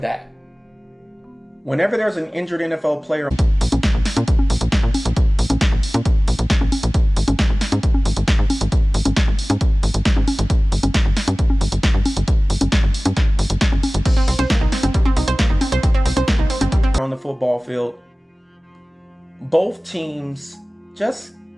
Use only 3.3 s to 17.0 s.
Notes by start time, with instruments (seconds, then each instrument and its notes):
3.39 kick, closed hi-hat
3.61 analog synth bass A#1, open hi-hat
3.72 analog synth bass A#1, closed hi-hat, high conga
3.83 kick, snare, closed hi-hat
3.94 analog synth bass A#1
4.05 snare, open hi-hat
4.17 analog synth bass A#2, closed hi-hat, high conga
4.28 kick, closed hi-hat
4.39 high conga
4.50 analog synth bass A#1, open hi-hat
4.61 analog synth bass A#1, closed hi-hat
4.72 kick, snare, closed hi-hat
4.83 analog synth bass A#2
4.94 open hi-hat, high conga
5.05 analog synth bass A#1, closed hi-hat
5.16 kick, closed hi-hat
5.39 analog synth bass A#1, open hi-hat
5.50 analog synth bass A#1, closed hi-hat, high conga
5.61 kick, snare, closed hi-hat
5.72 analog synth bass A#1
5.83 open hi-hat
5.94 analog synth bass A#2, closed hi-hat, high conga
6.05 kick, closed hi-hat
6.28 analog synth bass A#1, open hi-hat
6.39 analog synth bass A#1, closed hi-hat
6.50 kick, snare, closed hi-hat
6.61 analog synth bass A#1, high conga
6.72 open hi-hat, high conga
6.83 analog synth bass A#1, closed hi-hat
6.94 kick, closed hi-hat
7.16 analog synth bass G#1, open hi-hat
7.28 analog synth bass G#1, closed hi-hat, high conga
7.39 kick, snare, closed hi-hat
7.50 analog synth bass G#1
7.61 snare, open hi-hat
7.72 analog synth bass G#2, closed hi-hat, high conga
7.83 kick, closed hi-hat
7.94 high conga
8.05 analog synth bass G#1, open hi-hat
8.17 analog synth bass G#1, closed hi-hat
8.28 kick, snare, closed hi-hat
8.39 analog synth bass G#2
8.50 open hi-hat, high conga
8.61 analog synth bass G#1, closed hi-hat
8.72 kick, closed hi-hat
8.94 analog synth bass G#1, open hi-hat
9.05 analog synth bass G#1, closed hi-hat, high conga
9.16 kick, snare, closed hi-hat
9.28 analog synth bass G#1
9.39 open hi-hat
9.50 analog synth bass G#2, closed hi-hat, high conga
9.61 kick, closed hi-hat
9.83 analog synth bass G#1, open hi-hat
9.94 analog synth bass G#1, closed hi-hat
10.05 kick, snare, closed hi-hat
10.16 analog synth bass G#2, high conga
10.28 open hi-hat, high conga
10.39 analog synth bass G#1, closed hi-hat
10.50 kick, closed hi-hat
10.72 analog synth bass G1, open hi-hat
10.83 analog synth bass G1, closed hi-hat, high conga
10.94 kick, snare, closed hi-hat
11.05 analog synth bass G1
11.17 snare, open hi-hat
11.28 analog synth bass G2, closed hi-hat, high conga
11.39 kick, closed hi-hat
11.50 high conga
11.61 analog synth bass G1, open hi-hat
11.72 analog synth bass G1, closed hi-hat
11.83 kick, snare, closed hi-hat
11.94 analog synth bass G2
12.05 open hi-hat, high conga
12.17 analog synth bass G1, closed hi-hat
12.28 kick, closed hi-hat
12.50 analog synth bass G1, open hi-hat
12.61 analog synth bass G1, closed hi-hat, high conga
12.72 kick, snare, closed hi-hat
12.83 analog synth bass G1
12.94 open hi-hat
13.05 analog synth bass G2, closed hi-hat, high conga
13.17 kick, snare, closed hi-hat
13.39 analog synth bass G1, open hi-hat
13.50 analog synth bass G1, closed hi-hat
13.61 kick, snare, closed hi-hat
13.72 analog synth bass G1, high conga
13.83 open hi-hat, high conga
13.94 analog synth bass G1, closed hi-hat
14.05 synth arpeggio sound C4, kick, closed hi-hat, crash
14.17 synth arpeggio sound C4
14.28 analog synth bass C2, synth arpeggio sound C4, open hi-hat
14.39 analog synth bass C2, synth arpeggio sound C5, closed hi-hat, high conga
14.50 synth arpeggio sound A#3, kick, snare, closed hi-hat
14.61 analog synth bass C2, synth arpeggio sound D#4
14.72 synth arpeggio sound C4, snare, open hi-hat
14.83 analog synth bass G1, synth arpeggio sound C4, closed hi-hat, high conga
14.94 synth arpeggio sound G3, kick, closed hi-hat
15.05 synth arpeggio sound C4, high conga
15.17 analog synth bass C2, synth arpeggio sound D#4, open hi-hat
15.28 analog synth bass C2, synth arpeggio sound C5, closed hi-hat
15.39 synth arpeggio sound A#3, kick, snare, closed hi-hat
15.50 analog synth bass G1, synth arpeggio sound D#4
15.61 synth arpeggio sound C4, open hi-hat, high conga
15.72 analog synth bass C2, synth arpeggio sound C5, closed hi-hat
15.83 synth arpeggio sound C4, kick, closed hi-hat
15.94 synth arpeggio sound C4
16.05 analog synth bass C2, synth arpeggio sound C4, open hi-hat
16.17 analog synth bass C2, synth arpeggio sound C5, closed hi-hat, high conga
16.28 synth arpeggio sound A#3, kick, snare, closed hi-hat
16.39 analog synth bass C2, synth arpeggio sound D#4
16.50 synth arpeggio sound C4, open hi-hat
16.61 analog synth bass G1, synth arpeggio sound C4, closed hi-hat, high conga
16.72 synth arpeggio sound G3, kick, closed hi-hat
16.83 synth arpeggio sound C4
16.94 analog synth bass C2, synth arpeggio sound D#4, open hi-hat